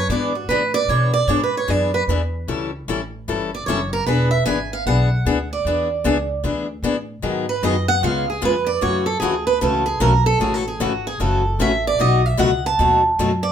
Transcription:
0.09 upright bass G#2, steel-string acoustic guitar E3 B3 D4 G#4 D5
0.35 steel-string acoustic guitar F#4
0.48 upright bass A2, steel-string acoustic guitar E3 B3 D4 G#4 B4
0.74 steel-string acoustic guitar D5
0.88 upright bass B2, steel-string acoustic guitar E3 B3 D4 G#4 C#5
1.14 steel-string acoustic guitar D5
1.28 upright bass G#2, steel-string acoustic guitar E3 B3 D4 G#4 C#5
1.43 steel-string acoustic guitar B4
1.57 steel-string acoustic guitar C#5
1.68 upright bass F#2, steel-string acoustic guitar E3 B3 D4 G#4 D5
1.94 steel-string acoustic guitar B4
2.08 upright bass E2, steel-string acoustic guitar E3 B3 D4 G#4
2.48 upright bass C#2, steel-string acoustic guitar E3 G3 C#4 E4 A4
2.88 upright bass A1, steel-string acoustic guitar E3 G3 C#4 E4 A4
3.28 upright bass G1, steel-string acoustic guitar E3 G3 C#4 E4 A4
3.55 steel-string acoustic guitar D5
3.66 upright bass F#1, steel-string acoustic guitar E3 G3 C#4 E4 A4 C#5
3.93 steel-string acoustic guitar A#4
4.06 upright bass E1, steel-string acoustic guitar E3 B3 D4 G#4 B4
4.31 steel-string acoustic guitar E5
4.46 upright bass G#1, steel-string acoustic guitar E3 B3 D4 G#4 G#5
4.73 steel-string acoustic guitar F5
4.86 upright bass B1, steel-string acoustic guitar E3 B3 D4 G#4 F#5
5.25 upright bass D2, steel-string acoustic guitar E3 B3 D4 G#4
5.53 steel-string acoustic guitar D5
5.65 upright bass E2, steel-string acoustic guitar E3 B3 D4 G#4
6.04 upright bass C#2, steel-string acoustic guitar E3 B3 D4 G#4
6.44 upright bass D2, steel-string acoustic guitar E3 B3 D4 G#4
6.83 upright bass A2, steel-string acoustic guitar E3 B3 D4 G#4
7.22 upright bass G#2, steel-string acoustic guitar D#3 F#3 B3 D#4 G#4
7.49 steel-string acoustic guitar B4
7.63 upright bass F#2, steel-string acoustic guitar D#3 F#3 B3 D#4 G#4 D#5
7.88 steel-string acoustic guitar F#5
8.02 upright bass C#2, steel-string acoustic guitar C#3 G#3 B3 F4 G#4 F5
8.30 steel-string acoustic guitar G#4
8.42 upright bass F2, steel-string acoustic guitar C#3 G#3 B3 F4 G#4 B4
8.67 steel-string acoustic guitar D5
8.81 upright bass F#2, steel-string acoustic guitar C#3 E3 A3 C#4 F#4 C#5
9.06 steel-string acoustic guitar A4
9.20 upright bass D2, steel-string acoustic guitar C#3 E3 A3 C#4 F#4 G#4
9.47 steel-string acoustic guitar B4
9.61 upright bass C#2, steel-string acoustic guitar C#3 E3 A3 C#4 F#4 A4
9.86 steel-string acoustic guitar G#4
10.00 upright bass B1, steel-string acoustic guitar C#3 E3 A3 C#4 F#4 A#4
10.26 steel-string acoustic guitar A4
10.40 upright bass A1, steel-string acoustic guitar C#3 E3 A3 C#4 F#4 G#4
10.54 steel-string acoustic guitar A4
10.68 steel-string acoustic guitar G#4
10.80 upright bass G#1, steel-string acoustic guitar C#3 E3 A3 C#4 F#4
11.07 steel-string acoustic guitar G#4
11.20 upright bass F#1, steel-string acoustic guitar C#3 E3 A3 C#4 F#4 A4
11.59 upright bass A1, steel-string acoustic guitar C#3 E3 A3 C#4 F#4 E5
11.87 steel-string acoustic guitar D5
11.99 upright bass B1, steel-string acoustic guitar B2 F#3 A3 D#4 F#4 D#5
12.26 steel-string acoustic guitar E5
12.37 upright bass C#2, steel-string acoustic guitar B2 F#3 A3 D#4 F#4 F#5
12.66 steel-string acoustic guitar A5
12.79 upright bass D#2, steel-string acoustic guitar B2 F#3 A3 D#4 F#4
13.19 upright bass F#2, steel-string acoustic guitar B2 F#3 A3 D#4 F#4
13.43 steel-string acoustic guitar D5

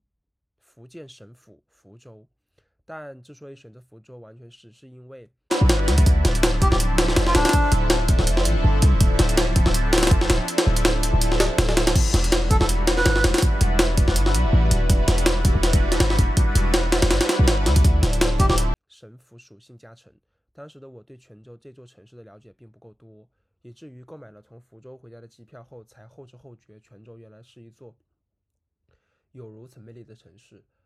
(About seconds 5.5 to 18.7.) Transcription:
Already playing: analog synth pad G3 D4 E4 F#4 B4
5.51 snare, closed hi-hat
5.61 808-style bass B1
5.69 808-style bass G1, snare, closed hi-hat
5.88 808-style bass D2, snare, closed hi-hat
5.98 kick, closed hi-hat
6.06 analog synth pad F3 C4 D4 E4 A4, kick, closed hi-hat
6.25 808-style bass D1, snare, closed hi-hat
6.35 closed hi-hat
6.43 snare, closed hi-hat
6.62 analog synth pad F3 C4 D4 E4 A4, melodica G4, kick, closed hi-hat
6.72 808-style bass D1, melodica G4, snare
6.80 closed hi-hat
6.98 snare, closed hi-hat
7.08 snare
7.16 808-style bass F1, snare, closed hi-hat
7.27 melodica F4, snare
7.35 808-style bass D1, melodica D4, snare, closed hi-hat
7.45 snare, closed hi-hat
7.49 snare, closed hi-hat
7.53 analog synth pad F3 C4 D4 E4 A4, kick, closed hi-hat
7.72 808-style bass D1, closed hi-hat
7.90 snare, closed hi-hat
8.08 analog synth pad F3 C4 D4 E4 A4, kick, closed hi-hat
8.19 808-style bass D1, snare
8.27 808-style bass F1, closed hi-hat
8.37 snare
8.45 808-style bass A1, closed hi-hat
8.56 808-style bass D1
8.64 808-style bass G1
8.82 808-style bass C2, closed hi-hat
8.93 808-style bass D1
9.01 analog synth pad F3 C4 D4 E4 A4, kick, closed hi-hat
9.19 808-style bass D1, snare, closed hi-hat
9.29 closed hi-hat
9.37 snare, closed hi-hat
9.56 analog synth pad F3 C4 D4 E4 A4, kick, closed hi-hat
9.66 808-style bass D1, snare
9.74 closed hi-hat
9.93 snare, closed hi-hat
9.98 snare, closed hi-hat
10.03 snare, closed hi-hat
10.07 snare, closed hi-hat
10.11 808-style bass F1, kick, closed hi-hat
10.21 snare
10.30 808-style bass D1, snare, closed hi-hat
10.48 analog synth pad F3 C4 D4 E4 A4, closed hi-hat
10.58 snare, closed hi-hat
10.66 808-style bass D1
10.76 closed hi-hat
10.85 snare, closed hi-hat
11.03 analog synth pad F3 C4 D4 E4 A4, closed hi-hat
11.13 808-style bass D1
11.21 closed hi-hat
11.32 snare
11.40 snare, closed hi-hat
11.58 808-style bass D1, snare, closed hi-hat
11.69 snare
11.77 snare, closed hi-hat
11.87 snare, closed hi-hat
11.95 analog synth pad G3 D4 E4 F#4 B4, kick, closed hi-hat, crash
12.14 808-style bass E1, snare, closed hi-hat
12.24 closed hi-hat
12.32 snare, closed hi-hat
12.50 analog synth pad G3 D4 E4 F#4 B4, melodica A4, kick, closed hi-hat
12.60 808-style bass E1, melodica A4, snare
12.69 closed hi-hat
12.87 snare, closed hi-hat
12.97 melodica B4, snare
13.06 808-style bass G1, snare, closed hi-hat
13.16 snare
13.24 808-style bass E1, snare, closed hi-hat
13.34 snare, closed hi-hat
13.38 snare, closed hi-hat
13.42 analog synth pad G3 D4 E4 F#4 B4, kick, closed hi-hat
13.61 808-style bass E1, closed hi-hat
13.79 snare, closed hi-hat
13.97 analog synth pad G3 D4 E4 F#4 B4, kick, closed hi-hat
14.08 808-style bass E1, snare
14.16 808-style bass G1, closed hi-hat
14.26 snare
14.34 808-style bass B1, closed hi-hat
14.44 808-style bass E1
14.53 808-style bass A1
14.71 808-style bass D1, closed hi-hat
14.81 808-style bass E1
14.90 analog synth pad G3 D4 E4 F#4 B4, kick, closed hi-hat
15.08 808-style bass E1, snare, closed hi-hat
15.18 closed hi-hat
15.26 snare, closed hi-hat
15.45 analog synth pad G3 D4 E4 F#4 B4, kick, closed hi-hat
15.55 808-style bass E1
15.63 snare, closed hi-hat
15.73 kick, closed hi-hat
15.92 snare, closed hi-hat
16.00 808-style bass G1, snare, closed hi-hat
16.10 snare
16.19 808-style bass E1, kick, closed hi-hat
16.37 analog synth pad G3 D4 E4 F#4 B4, kick, closed hi-hat
16.55 808-style bass E1, closed hi-hat
16.74 snare, closed hi-hat
16.92 analog synth pad G3 D4 E4 F#4 B4, snare, closed hi-hat
17.02 808-style bass E1, snare, closed hi-hat
17.11 808-style bass G1, snare, closed hi-hat
17.21 snare, closed hi-hat
17.29 snare, closed hi-hat
17.39 808-style bass B1
17.47 808-style bass G1, snare, closed hi-hat
17.66 808-style bass D2, snare, closed hi-hat
17.76 kick, closed hi-hat
17.84 analog synth pad F3 C4 D4 E4 A4, kick, closed hi-hat
18.03 808-style bass D1, snare, closed hi-hat
18.13 closed hi-hat
18.21 snare, closed hi-hat
18.40 analog synth pad F3 C4 D4 E4 A4, melodica G4, kick, closed hi-hat
18.49 808-style bass D1, melodica G4, snare
18.58 closed hi-hat

